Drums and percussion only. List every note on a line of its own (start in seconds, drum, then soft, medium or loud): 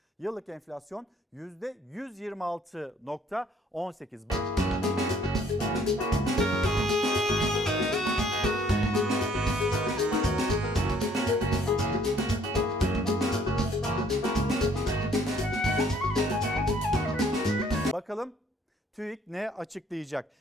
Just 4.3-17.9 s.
4.31 kick medium
4.31 closed hi-hat soft
4.31 low conga medium
4.31 shekere medium
4.46 shekere soft
4.57 kick loud
4.57 snare soft
4.57 closed hi-hat medium
4.57 shekere loud
4.71 kick medium
4.71 shekere soft
4.83 snare soft
4.83 closed hi-hat medium
4.83 high conga loud
4.83 shekere medium
4.98 snare medium
4.98 shekere soft
5.09 closed hi-hat medium
5.09 shekere medium
5.24 shekere soft
5.35 kick medium
5.35 open hi-hat medium
5.35 high conga loud
5.35 low conga medium
5.35 shekere medium
5.49 closed hi-hat soft
5.49 shekere soft
5.60 closed hi-hat medium
5.60 high conga medium
5.60 shekere medium
5.75 snare soft
5.75 high conga medium
5.75 shekere soft
5.86 closed hi-hat medium
5.86 high conga medium
5.86 shekere medium
6.00 closed hi-hat soft
6.00 shekere soft
6.12 kick medium
6.12 closed hi-hat medium
6.12 low conga medium
6.12 shekere medium
6.26 snare medium
6.26 closed hi-hat soft
6.26 low conga medium
6.26 shekere soft
6.38 kick medium
6.38 snare soft
6.38 closed hi-hat medium
6.38 low conga loud
6.38 shekere medium
6.52 low conga medium
6.52 shekere soft
6.63 kick loud
6.63 closed hi-hat medium
6.63 shekere medium
6.77 kick medium
6.77 closed hi-hat soft
6.77 high conga medium
6.77 shekere soft
6.89 closed hi-hat medium
6.89 high conga loud
6.89 shekere medium
7.03 snare medium
7.03 closed hi-hat soft
7.03 shekere soft
7.14 closed hi-hat medium
7.14 shekere medium
7.28 closed hi-hat soft
7.28 high conga medium
7.28 shekere soft
7.40 kick medium
7.40 snare soft
7.40 open hi-hat medium
7.40 high conga medium
7.40 low conga medium
7.40 shekere medium
7.54 closed hi-hat soft
7.54 shekere soft
7.66 closed hi-hat medium
7.66 shekere loud
7.80 snare soft
7.80 high conga medium
7.80 shekere soft
7.92 snare soft
7.92 closed hi-hat soft
7.92 shekere medium
8.06 snare soft
8.06 closed hi-hat soft
8.06 high conga loud
8.06 shekere soft
8.18 kick medium
8.18 closed hi-hat medium
8.18 high conga medium
8.18 shekere medium
8.32 closed hi-hat soft
8.32 shekere soft
8.44 kick medium
8.44 closed hi-hat medium
8.44 high conga medium
8.44 low conga medium
8.44 shekere medium
8.58 shekere soft
8.69 kick loud
8.69 closed hi-hat medium
8.69 shekere medium
8.83 kick medium
8.83 high conga medium
8.83 shekere soft
8.95 closed hi-hat medium
8.95 high conga loud
8.95 shekere medium
9.10 snare medium
9.10 shekere soft
9.21 closed hi-hat medium
9.21 shekere medium
9.35 shekere soft
9.46 kick medium
9.46 snare soft
9.46 open hi-hat medium
9.46 high conga medium
9.46 low conga medium
9.46 shekere medium
9.60 closed hi-hat soft
9.60 shekere soft
9.72 closed hi-hat medium
9.72 low conga medium
9.72 shekere medium
9.86 snare soft
9.86 high conga medium
9.86 shekere soft
9.98 closed hi-hat medium
9.98 shekere medium
10.12 snare soft
10.12 closed hi-hat soft
10.12 high conga loud
10.12 shekere soft
10.24 kick medium
10.24 closed hi-hat medium
10.24 high conga medium
10.24 shekere medium
10.38 snare medium
10.38 closed hi-hat soft
10.38 shekere soft
10.50 kick medium
10.50 closed hi-hat medium
10.50 high conga medium
10.50 low conga medium
10.50 shekere medium
10.64 shekere soft
10.75 kick loud
10.75 closed hi-hat medium
10.75 shekere medium
10.89 kick medium
10.89 closed hi-hat soft
10.89 shekere soft
11.00 snare soft
11.00 closed hi-hat medium
11.00 high conga loud
11.00 shekere medium
11.14 snare medium
11.14 closed hi-hat soft
11.14 shekere soft
11.26 closed hi-hat medium
11.26 shekere medium
11.40 closed hi-hat soft
11.40 high conga medium
11.40 shekere soft
11.52 kick medium
11.52 snare soft
11.52 open hi-hat medium
11.52 high conga medium
11.52 low conga medium
11.52 shekere medium
11.66 closed hi-hat soft
11.66 shekere soft
11.78 closed hi-hat medium
11.78 low conga medium
11.78 shekere loud
11.92 high conga medium
11.92 shekere soft
12.04 snare soft
12.04 closed hi-hat medium
12.04 shekere medium
12.18 snare soft
12.18 closed hi-hat soft
12.18 high conga loud
12.18 shekere soft
12.29 kick medium
12.29 closed hi-hat medium
12.29 high conga medium
12.29 shekere loud
12.43 closed hi-hat soft
12.43 shekere soft
12.55 kick medium
12.55 closed hi-hat medium
12.55 high conga medium
12.55 low conga medium
12.55 shekere medium
12.69 shekere soft
12.81 kick loud
12.81 closed hi-hat medium
12.81 shekere medium
12.95 kick medium
12.95 high conga medium
12.95 shekere soft
13.07 closed hi-hat medium
13.07 high conga loud
13.07 shekere medium
13.20 snare medium
13.20 shekere soft
13.32 closed hi-hat medium
13.32 shekere loud
13.47 high conga medium
13.47 shekere soft
13.58 kick medium
13.58 open hi-hat medium
13.58 high conga loud
13.58 low conga medium
13.58 shekere medium
13.72 closed hi-hat soft
13.72 shekere soft
13.83 closed hi-hat medium
13.83 shekere medium
13.98 high conga medium
13.98 shekere soft
14.10 snare soft
14.10 closed hi-hat soft
14.10 shekere medium
14.23 snare soft
14.23 closed hi-hat soft
14.23 high conga loud
14.23 shekere soft
14.35 kick medium
14.35 closed hi-hat medium
14.35 high conga medium
14.35 shekere medium
14.49 snare medium
14.49 closed hi-hat soft
14.49 shekere soft
14.61 kick medium
14.61 closed hi-hat medium
14.61 low conga medium
14.61 shekere medium
14.75 snare soft
14.75 shekere soft
14.87 kick loud
14.87 closed hi-hat medium
14.87 shekere medium
15.01 high conga medium
15.01 shekere soft
15.12 snare medium
15.12 closed hi-hat medium
15.12 high conga medium
15.12 shekere medium
15.26 snare medium
15.26 closed hi-hat soft
15.26 shekere soft
15.38 closed hi-hat medium
15.38 shekere medium
15.52 snare soft
15.52 high conga medium
15.52 shekere soft
15.64 kick medium
15.64 open hi-hat medium
15.64 high conga medium
15.64 low conga medium
15.64 shekere medium
15.78 snare medium
15.78 shekere soft
15.90 kick medium
15.90 closed hi-hat medium
15.90 low conga medium
15.90 shekere medium
16.04 shekere soft
16.16 snare medium
16.16 closed hi-hat soft
16.16 shekere medium
16.29 closed hi-hat medium
16.29 high conga loud
16.29 shekere soft
16.41 closed hi-hat medium
16.41 high conga medium
16.41 shekere medium
16.55 shekere soft
16.67 kick medium
16.67 closed hi-hat medium
16.67 high conga medium
16.67 low conga medium
16.67 shekere medium
16.81 closed hi-hat medium
16.81 shekere soft
16.93 kick loud
16.93 snare soft
16.93 closed hi-hat medium
16.93 shekere medium
17.08 high conga medium
17.08 shekere soft
17.19 snare medium
17.19 closed hi-hat medium
17.19 high conga loud
17.19 shekere medium
17.33 snare medium
17.33 shekere soft
17.44 closed hi-hat medium
17.44 shekere medium
17.60 high conga medium
17.60 shekere soft
17.70 kick medium
17.70 open hi-hat medium
17.70 high conga medium
17.70 low conga medium
17.70 shekere medium
17.84 snare medium
17.84 closed hi-hat medium
17.84 shekere soft